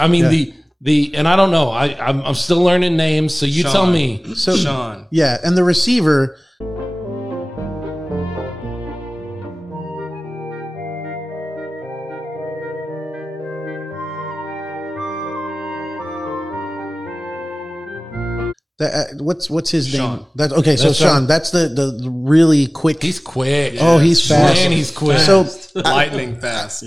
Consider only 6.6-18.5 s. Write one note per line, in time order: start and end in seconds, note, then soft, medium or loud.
6.60 6.94 A1 medium
6.60 6.93 A2 medium
6.60 7.50 A2 soft
6.60 7.51 F3 soft
6.60 7.06 A3 medium
6.60 7.53 C4 soft
6.60 7.55 F4 soft
6.60 7.57 C5 soft
6.78 6.98 C4 soft
6.78 6.88 D4 soft
6.78 6.98 F4 soft
6.78 6.99 C5 soft
7.04 7.46 A2 medium
7.04 7.31 G3 medium
7.04 7.57 C4 medium
7.31 7.43 F3 medium
7.31 7.51 C4 soft
7.31 7.51 F4 soft
7.31 7.51 C5 medium
7.39 8.03 G2 soft
7.44 7.95 D#4 soft
7.48 8.00 G4 soft
7.53 8.10 A#4 soft
7.57 7.99 G1 medium
7.57 7.99 G2 medium
7.57 8.09 D#3 medium
7.57 7.66 A#3 soft
7.84 7.92 D#4 medium
7.84 8.03 D#4 medium
7.84 8.03 G4 medium
7.84 8.04 A#4 soft
7.92 8.56 F2 soft
7.96 8.58 D#4 soft
8.01 8.61 G4 soft
8.05 8.63 A4 soft
8.10 8.52 F1 medium
8.10 8.52 F2 medium
8.10 8.22 D3 medium
8.10 8.62 F4 medium
8.36 8.48 C3 medium
8.36 8.56 D#4 soft
8.36 8.56 G4 soft
8.36 8.56 A4 soft
8.45 9.64 A#2 soft
8.50 9.66 D4 soft
8.55 9.68 F4 soft
8.59 9.05 A#1 medium
8.59 9.42 D4 soft
8.59 10.22 A#4 soft
8.63 9.06 A#2 medium
8.63 9.42 A#2 medium
8.90 9.10 D4 soft
8.90 9.10 F4 soft
8.90 9.10 A#4 soft
9.17 9.42 G2 soft
9.44 9.70 F2 soft
9.44 9.64 D4 soft
9.44 9.64 F4 soft
9.44 9.64 A#4 soft
9.70 10.14 D#3 soft
9.70 10.78 D#3 soft
9.70 11.78 D#3 soft
9.70 10.72 G4 soft
9.70 10.08 A#5 medium
9.97 10.48 G4 soft
9.97 10.07 G4 soft
9.97 10.07 A#4 soft
10.10 10.23 G#5 medium
10.23 10.67 A#2 soft
10.23 12.88 A#4 soft
10.23 10.75 G5 medium
10.49 11.27 G4 soft
10.49 10.59 G4 soft
10.49 10.60 A#4 soft
10.75 11.83 G2 soft
10.75 11.20 G3 soft
10.75 12.87 A#4 soft
10.75 11.27 F5 medium
11.02 11.54 D#4 soft
11.02 11.13 D#4 soft
11.02 11.13 A#4 soft
11.28 11.73 G3 soft
11.28 12.33 G4 soft
11.28 11.80 D#5 medium
11.55 12.06 D#4 soft
11.55 11.65 D#4 soft
11.55 11.66 A#4 soft
11.81 12.25 C3 soft
11.81 12.88 C3 soft
11.81 13.87 D#3 soft
11.81 12.21 G5 medium
12.08 12.59 D#4 soft
12.08 12.18 D#4 soft
12.08 12.18 A#4 soft
12.23 12.35 F5 medium
12.34 12.78 G2 soft
12.34 13.12 G4 soft
12.34 12.86 D#5 medium
12.61 14.16 D#4 soft
12.61 12.70 D#4 soft
12.61 12.70 A#4 soft
12.87 13.93 D#3 soft
12.87 13.30 D#3 soft
12.87 13.89 G4 soft
12.87 13.38 D5 medium
13.13 13.22 D#4 soft
13.13 13.64 G4 soft
13.13 13.23 G4 soft
13.39 13.82 D#3 medium
13.39 13.93 C5 soft
13.39 13.90 C5 medium
13.65 13.75 D#4 soft
13.65 14.42 G4 soft
13.65 13.76 G4 soft
13.90 14.94 G2 medium
13.90 15.96 G3 medium
13.90 15.96 D#4 medium
13.90 14.98 A#4 medium
13.90 14.30 C6 medium
14.17 14.27 D#3 soft
14.17 14.68 D#4 soft
14.17 14.27 A#4 soft
14.32 14.44 A#5 medium
14.43 15.46 G4 soft
14.43 14.72 G5 medium
14.68 14.78 D#3 medium
14.68 15.21 D#4 soft
14.68 14.78 A#4 soft
14.95 16.02 G2 medium
14.95 15.99 C5 medium
14.95 15.34 D6 medium
15.21 15.31 D#3 medium
15.21 15.72 D#4 soft
15.21 15.31 C5 medium
15.36 15.48 C6 medium
15.48 16.02 G4 medium
15.48 16.00 A#5 medium
15.73 15.82 D#3 soft
15.73 16.25 D#4 soft
15.73 15.82 C5 medium
15.98 16.55 F2 medium
15.98 16.53 F3 medium
15.98 16.54 D#4 medium
15.98 16.54 A4 medium
15.98 16.26 D6 medium
16.25 16.34 D#3 soft
16.25 16.55 D#4 soft
16.25 16.35 A4 soft
16.25 16.55 A4 soft
16.25 16.52 C6 medium
16.51 17.08 G2 medium
16.51 16.89 G3 medium
16.51 17.07 D4 soft
16.51 17.08 A#4 soft
16.51 16.78 A#5 medium
16.77 16.89 D3 soft
16.77 17.08 D4 soft
16.77 16.89 G4 soft
16.77 17.08 A#4 soft
16.77 16.83 G5 medium
17.04 18.14 F2 soft
17.04 17.84 F3 soft
17.04 17.86 F4 soft
17.04 17.85 C5 soft
17.04 17.84 A5 medium
17.32 17.42 C3 soft
17.32 17.85 F4 soft
17.32 17.43 F4 soft
17.59 17.85 F3 soft
17.59 18.14 C5 soft
17.85 18.12 G3 soft
17.85 18.02 F4 soft
17.85 17.98 G4 soft
17.85 17.98 G5 medium
17.94 18.54 A#2 soft
17.99 18.54 D4 soft
18.03 18.54 F4 soft
18.07 18.54 A#4 soft
18.12 18.54 A#1 medium
18.12 18.54 A#2 medium
18.12 18.54 F4 soft
18.12 18.54 F5 medium
18.38 18.48 A#3 soft
18.38 18.47 A#3 soft
18.38 18.47 D4 soft
18.38 18.47 F4 soft
18.38 18.44 D6 soft